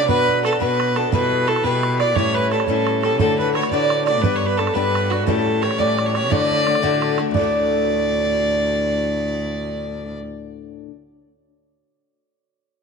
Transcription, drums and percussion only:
0, 0, Header, 1, 2, 480
1, 0, Start_track
1, 0, Key_signature, 2, "major"
1, 0, Tempo, 344828
1, 131, Time_signature, 6, 3, 24, 8
1, 17858, End_track
2, 0, Start_track
2, 0, Title_t, "Bodhran"
2, 123, Note_on_c, 9, 64, 84
2, 262, Note_off_c, 9, 64, 0
2, 394, Note_on_c, 9, 64, 31
2, 533, Note_off_c, 9, 64, 0
2, 622, Note_on_c, 9, 64, 57
2, 733, Note_off_c, 9, 64, 0
2, 733, Note_on_c, 9, 64, 60
2, 856, Note_off_c, 9, 64, 0
2, 856, Note_on_c, 9, 64, 76
2, 995, Note_off_c, 9, 64, 0
2, 1110, Note_on_c, 9, 64, 73
2, 1249, Note_off_c, 9, 64, 0
2, 1338, Note_on_c, 9, 64, 61
2, 1477, Note_off_c, 9, 64, 0
2, 1568, Note_on_c, 9, 64, 90
2, 1707, Note_off_c, 9, 64, 0
2, 1828, Note_on_c, 9, 64, 26
2, 1967, Note_off_c, 9, 64, 0
2, 2059, Note_on_c, 9, 64, 63
2, 2174, Note_off_c, 9, 64, 0
2, 2174, Note_on_c, 9, 64, 60
2, 2287, Note_off_c, 9, 64, 0
2, 2287, Note_on_c, 9, 64, 73
2, 2426, Note_off_c, 9, 64, 0
2, 2551, Note_on_c, 9, 64, 65
2, 2690, Note_off_c, 9, 64, 0
2, 2782, Note_on_c, 9, 64, 56
2, 2922, Note_off_c, 9, 64, 0
2, 3010, Note_on_c, 9, 64, 91
2, 3150, Note_off_c, 9, 64, 0
2, 3276, Note_on_c, 9, 64, 27
2, 3416, Note_off_c, 9, 64, 0
2, 3501, Note_on_c, 9, 64, 55
2, 3618, Note_off_c, 9, 64, 0
2, 3618, Note_on_c, 9, 64, 60
2, 3724, Note_off_c, 9, 64, 0
2, 3724, Note_on_c, 9, 64, 78
2, 3863, Note_off_c, 9, 64, 0
2, 3989, Note_on_c, 9, 64, 64
2, 4128, Note_off_c, 9, 64, 0
2, 4223, Note_on_c, 9, 64, 66
2, 4362, Note_off_c, 9, 64, 0
2, 4446, Note_on_c, 9, 64, 101
2, 4586, Note_off_c, 9, 64, 0
2, 4712, Note_on_c, 9, 64, 30
2, 4851, Note_off_c, 9, 64, 0
2, 4944, Note_on_c, 9, 64, 67
2, 5057, Note_off_c, 9, 64, 0
2, 5057, Note_on_c, 9, 64, 66
2, 5169, Note_off_c, 9, 64, 0
2, 5169, Note_on_c, 9, 64, 67
2, 5309, Note_off_c, 9, 64, 0
2, 5431, Note_on_c, 9, 64, 79
2, 5570, Note_off_c, 9, 64, 0
2, 5665, Note_on_c, 9, 64, 66
2, 5805, Note_off_c, 9, 64, 0
2, 5895, Note_on_c, 9, 64, 102
2, 6034, Note_off_c, 9, 64, 0
2, 6160, Note_on_c, 9, 64, 32
2, 6299, Note_off_c, 9, 64, 0
2, 6388, Note_on_c, 9, 64, 68
2, 6503, Note_off_c, 9, 64, 0
2, 6503, Note_on_c, 9, 64, 62
2, 6620, Note_off_c, 9, 64, 0
2, 6620, Note_on_c, 9, 64, 76
2, 6759, Note_off_c, 9, 64, 0
2, 6894, Note_on_c, 9, 64, 70
2, 7033, Note_off_c, 9, 64, 0
2, 7121, Note_on_c, 9, 64, 63
2, 7260, Note_off_c, 9, 64, 0
2, 7345, Note_on_c, 9, 64, 83
2, 7484, Note_off_c, 9, 64, 0
2, 7607, Note_on_c, 9, 64, 24
2, 7747, Note_off_c, 9, 64, 0
2, 7834, Note_on_c, 9, 64, 58
2, 7943, Note_off_c, 9, 64, 0
2, 7943, Note_on_c, 9, 64, 53
2, 8069, Note_off_c, 9, 64, 0
2, 8069, Note_on_c, 9, 64, 72
2, 8208, Note_off_c, 9, 64, 0
2, 8331, Note_on_c, 9, 64, 70
2, 8470, Note_off_c, 9, 64, 0
2, 8560, Note_on_c, 9, 64, 59
2, 8699, Note_off_c, 9, 64, 0
2, 8794, Note_on_c, 9, 64, 94
2, 8933, Note_off_c, 9, 64, 0
2, 9053, Note_on_c, 9, 64, 27
2, 9192, Note_off_c, 9, 64, 0
2, 9281, Note_on_c, 9, 64, 65
2, 9400, Note_off_c, 9, 64, 0
2, 9400, Note_on_c, 9, 64, 57
2, 9517, Note_off_c, 9, 64, 0
2, 9517, Note_on_c, 9, 64, 75
2, 9656, Note_off_c, 9, 64, 0
2, 9773, Note_on_c, 9, 64, 65
2, 9912, Note_off_c, 9, 64, 0
2, 9994, Note_on_c, 9, 64, 60
2, 10133, Note_off_c, 9, 64, 0
2, 10224, Note_on_c, 9, 64, 95
2, 10363, Note_off_c, 9, 64, 0
2, 17858, End_track
0, 0, End_of_file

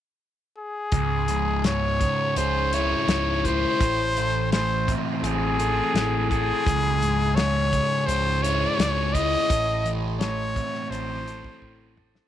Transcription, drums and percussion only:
0, 0, Header, 1, 2, 480
1, 0, Start_track
1, 0, Key_signature, 4, "minor"
1, 0, Tempo, 718563
1, 615, Time_signature, 4, 2, 24, 8
1, 3972, Tempo, 708383
1, 8259, End_track
2, 0, Start_track
2, 0, Title_t, "Drums"
2, 613, Note_on_c, 9, 42, 72
2, 616, Note_on_c, 9, 36, 95
2, 680, Note_off_c, 9, 42, 0
2, 683, Note_off_c, 9, 36, 0
2, 855, Note_on_c, 9, 42, 55
2, 922, Note_off_c, 9, 42, 0
2, 1097, Note_on_c, 9, 42, 67
2, 1100, Note_on_c, 9, 38, 82
2, 1164, Note_off_c, 9, 42, 0
2, 1167, Note_off_c, 9, 38, 0
2, 1340, Note_on_c, 9, 36, 74
2, 1341, Note_on_c, 9, 42, 60
2, 1407, Note_off_c, 9, 36, 0
2, 1407, Note_off_c, 9, 42, 0
2, 1579, Note_on_c, 9, 42, 70
2, 1646, Note_off_c, 9, 42, 0
2, 1821, Note_on_c, 9, 42, 59
2, 1888, Note_off_c, 9, 42, 0
2, 2060, Note_on_c, 9, 42, 70
2, 2063, Note_on_c, 9, 38, 101
2, 2127, Note_off_c, 9, 42, 0
2, 2130, Note_off_c, 9, 38, 0
2, 2303, Note_on_c, 9, 36, 69
2, 2305, Note_on_c, 9, 42, 53
2, 2370, Note_off_c, 9, 36, 0
2, 2372, Note_off_c, 9, 42, 0
2, 2542, Note_on_c, 9, 36, 100
2, 2544, Note_on_c, 9, 42, 82
2, 2609, Note_off_c, 9, 36, 0
2, 2611, Note_off_c, 9, 42, 0
2, 2783, Note_on_c, 9, 42, 58
2, 2850, Note_off_c, 9, 42, 0
2, 3022, Note_on_c, 9, 42, 66
2, 3025, Note_on_c, 9, 38, 88
2, 3089, Note_off_c, 9, 42, 0
2, 3092, Note_off_c, 9, 38, 0
2, 3260, Note_on_c, 9, 36, 76
2, 3263, Note_on_c, 9, 42, 54
2, 3327, Note_off_c, 9, 36, 0
2, 3330, Note_off_c, 9, 42, 0
2, 3499, Note_on_c, 9, 42, 65
2, 3566, Note_off_c, 9, 42, 0
2, 3738, Note_on_c, 9, 42, 55
2, 3805, Note_off_c, 9, 42, 0
2, 3978, Note_on_c, 9, 42, 67
2, 3981, Note_on_c, 9, 38, 85
2, 4046, Note_off_c, 9, 42, 0
2, 4049, Note_off_c, 9, 38, 0
2, 4217, Note_on_c, 9, 36, 76
2, 4221, Note_on_c, 9, 42, 46
2, 4285, Note_off_c, 9, 36, 0
2, 4289, Note_off_c, 9, 42, 0
2, 4459, Note_on_c, 9, 36, 113
2, 4464, Note_on_c, 9, 42, 77
2, 4527, Note_off_c, 9, 36, 0
2, 4532, Note_off_c, 9, 42, 0
2, 4703, Note_on_c, 9, 42, 57
2, 4771, Note_off_c, 9, 42, 0
2, 4939, Note_on_c, 9, 42, 64
2, 4942, Note_on_c, 9, 38, 96
2, 5007, Note_off_c, 9, 42, 0
2, 5009, Note_off_c, 9, 38, 0
2, 5180, Note_on_c, 9, 36, 78
2, 5180, Note_on_c, 9, 42, 62
2, 5248, Note_off_c, 9, 36, 0
2, 5248, Note_off_c, 9, 42, 0
2, 5422, Note_on_c, 9, 42, 70
2, 5489, Note_off_c, 9, 42, 0
2, 5664, Note_on_c, 9, 42, 65
2, 5732, Note_off_c, 9, 42, 0
2, 5903, Note_on_c, 9, 42, 75
2, 5906, Note_on_c, 9, 38, 100
2, 5971, Note_off_c, 9, 42, 0
2, 5974, Note_off_c, 9, 38, 0
2, 6140, Note_on_c, 9, 36, 65
2, 6143, Note_on_c, 9, 42, 61
2, 6208, Note_off_c, 9, 36, 0
2, 6210, Note_off_c, 9, 42, 0
2, 6380, Note_on_c, 9, 36, 102
2, 6382, Note_on_c, 9, 42, 86
2, 6448, Note_off_c, 9, 36, 0
2, 6450, Note_off_c, 9, 42, 0
2, 6622, Note_on_c, 9, 42, 54
2, 6689, Note_off_c, 9, 42, 0
2, 6860, Note_on_c, 9, 42, 65
2, 6862, Note_on_c, 9, 38, 98
2, 6928, Note_off_c, 9, 42, 0
2, 6930, Note_off_c, 9, 38, 0
2, 7099, Note_on_c, 9, 36, 82
2, 7104, Note_on_c, 9, 42, 55
2, 7167, Note_off_c, 9, 36, 0
2, 7172, Note_off_c, 9, 42, 0
2, 7226, Note_on_c, 9, 38, 30
2, 7294, Note_off_c, 9, 38, 0
2, 7344, Note_on_c, 9, 42, 63
2, 7412, Note_off_c, 9, 42, 0
2, 7583, Note_on_c, 9, 42, 58
2, 7651, Note_off_c, 9, 42, 0
2, 7697, Note_on_c, 9, 36, 68
2, 7765, Note_off_c, 9, 36, 0
2, 7816, Note_on_c, 9, 36, 49
2, 7884, Note_off_c, 9, 36, 0
2, 8057, Note_on_c, 9, 45, 72
2, 8124, Note_off_c, 9, 45, 0
2, 8178, Note_on_c, 9, 38, 87
2, 8246, Note_off_c, 9, 38, 0
2, 8259, End_track
0, 0, End_of_file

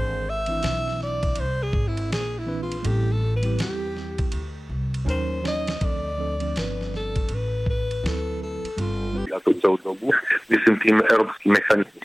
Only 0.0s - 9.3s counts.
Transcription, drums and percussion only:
0, 0, Header, 1, 2, 480
1, 0, Start_track
1, 0, Tempo, 740741
1, 1848, Time_signature, 4, 2, 24, 8
1, 6000, End_track
2, 0, Start_track
2, 0, Title_t, "Drums"
2, 300, Note_on_c, 9, 51, 60
2, 365, Note_off_c, 9, 51, 0
2, 406, Note_on_c, 9, 44, 47
2, 406, Note_on_c, 9, 51, 69
2, 415, Note_on_c, 9, 38, 117
2, 471, Note_off_c, 9, 44, 0
2, 471, Note_off_c, 9, 51, 0
2, 480, Note_off_c, 9, 38, 0
2, 568, Note_on_c, 9, 38, 38
2, 633, Note_off_c, 9, 38, 0
2, 653, Note_on_c, 9, 38, 35
2, 717, Note_off_c, 9, 38, 0
2, 795, Note_on_c, 9, 51, 72
2, 797, Note_on_c, 9, 36, 87
2, 860, Note_off_c, 9, 51, 0
2, 862, Note_off_c, 9, 36, 0
2, 878, Note_on_c, 9, 51, 87
2, 943, Note_off_c, 9, 51, 0
2, 1123, Note_on_c, 9, 36, 101
2, 1187, Note_off_c, 9, 36, 0
2, 1279, Note_on_c, 9, 51, 69
2, 1343, Note_off_c, 9, 51, 0
2, 1377, Note_on_c, 9, 44, 49
2, 1377, Note_on_c, 9, 51, 69
2, 1378, Note_on_c, 9, 38, 113
2, 1441, Note_off_c, 9, 44, 0
2, 1441, Note_off_c, 9, 51, 0
2, 1443, Note_off_c, 9, 38, 0
2, 1760, Note_on_c, 9, 51, 60
2, 1825, Note_off_c, 9, 51, 0
2, 1844, Note_on_c, 9, 51, 85
2, 1909, Note_off_c, 9, 51, 0
2, 2221, Note_on_c, 9, 51, 61
2, 2286, Note_off_c, 9, 51, 0
2, 2324, Note_on_c, 9, 44, 51
2, 2324, Note_on_c, 9, 51, 68
2, 2333, Note_on_c, 9, 38, 124
2, 2389, Note_off_c, 9, 44, 0
2, 2389, Note_off_c, 9, 51, 0
2, 2398, Note_off_c, 9, 38, 0
2, 2569, Note_on_c, 9, 38, 36
2, 2634, Note_off_c, 9, 38, 0
2, 2711, Note_on_c, 9, 51, 72
2, 2716, Note_on_c, 9, 36, 83
2, 2776, Note_off_c, 9, 51, 0
2, 2780, Note_off_c, 9, 36, 0
2, 2798, Note_on_c, 9, 51, 80
2, 2863, Note_off_c, 9, 51, 0
2, 3203, Note_on_c, 9, 51, 67
2, 3267, Note_off_c, 9, 51, 0
2, 3296, Note_on_c, 9, 44, 47
2, 3296, Note_on_c, 9, 51, 67
2, 3361, Note_off_c, 9, 44, 0
2, 3361, Note_off_c, 9, 51, 0
2, 3533, Note_on_c, 9, 38, 99
2, 3598, Note_off_c, 9, 38, 0
2, 3677, Note_on_c, 9, 51, 61
2, 3683, Note_on_c, 9, 38, 100
2, 3742, Note_off_c, 9, 51, 0
2, 3748, Note_off_c, 9, 38, 0
2, 3765, Note_on_c, 9, 51, 77
2, 3768, Note_on_c, 9, 36, 120
2, 3830, Note_off_c, 9, 51, 0
2, 3832, Note_off_c, 9, 36, 0
2, 4149, Note_on_c, 9, 51, 51
2, 4214, Note_off_c, 9, 51, 0
2, 4250, Note_on_c, 9, 44, 45
2, 4250, Note_on_c, 9, 51, 60
2, 4259, Note_on_c, 9, 38, 113
2, 4315, Note_off_c, 9, 44, 0
2, 4315, Note_off_c, 9, 51, 0
2, 4324, Note_off_c, 9, 38, 0
2, 4412, Note_on_c, 9, 38, 38
2, 4477, Note_off_c, 9, 38, 0
2, 4498, Note_on_c, 9, 38, 36
2, 4563, Note_off_c, 9, 38, 0
2, 4637, Note_on_c, 9, 51, 69
2, 4640, Note_on_c, 9, 36, 83
2, 4702, Note_off_c, 9, 51, 0
2, 4705, Note_off_c, 9, 36, 0
2, 4722, Note_on_c, 9, 51, 78
2, 4786, Note_off_c, 9, 51, 0
2, 4966, Note_on_c, 9, 36, 93
2, 5031, Note_off_c, 9, 36, 0
2, 5125, Note_on_c, 9, 51, 64
2, 5190, Note_off_c, 9, 51, 0
2, 5222, Note_on_c, 9, 44, 45
2, 5222, Note_on_c, 9, 51, 60
2, 5223, Note_on_c, 9, 38, 102
2, 5286, Note_off_c, 9, 44, 0
2, 5286, Note_off_c, 9, 51, 0
2, 5288, Note_off_c, 9, 38, 0
2, 5606, Note_on_c, 9, 51, 57
2, 5670, Note_off_c, 9, 51, 0
2, 5691, Note_on_c, 9, 51, 77
2, 5756, Note_off_c, 9, 51, 0
2, 6000, End_track
0, 0, End_of_file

